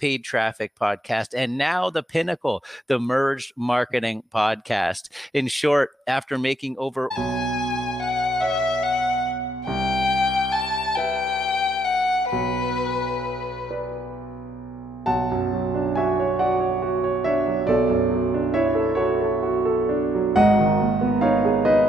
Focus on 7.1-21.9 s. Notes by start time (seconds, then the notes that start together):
7.15 B1 G#5
8.00 F#5
8.41 C#5 E5 F#5
8.83 F#5
9.66 C2 G5
10.52 A5
10.95 B4 E5 G5
11.85 F#5
12.29 B1 B4
13.71 B4 D5
15.06 B1 F#5 A5
15.31 F#2
15.53 F#3
15.74 D4
15.95 F#4 E5 G#5
16.19 C#5
16.39 F#4 D5 F#5
16.60 C#5
16.82 F#4
17.04 C#5
17.24 D4 C#5 E5
17.47 F#3
17.67 B1 A4 D5
17.90 F#2
18.10 F#3
18.34 D4
18.54 E4 C#5 E5
18.75 A4
18.95 F#4 A4 C#5
19.20 A4
19.43 F#4
19.65 A4
19.89 D4
20.15 F#3
20.36 G#1 G#2 D#5 F#5
20.59 D#3
20.81 A#3
21.01 B3
21.21 D#4 C#5 F5
21.45 G#4
21.65 D#4 B4 D#5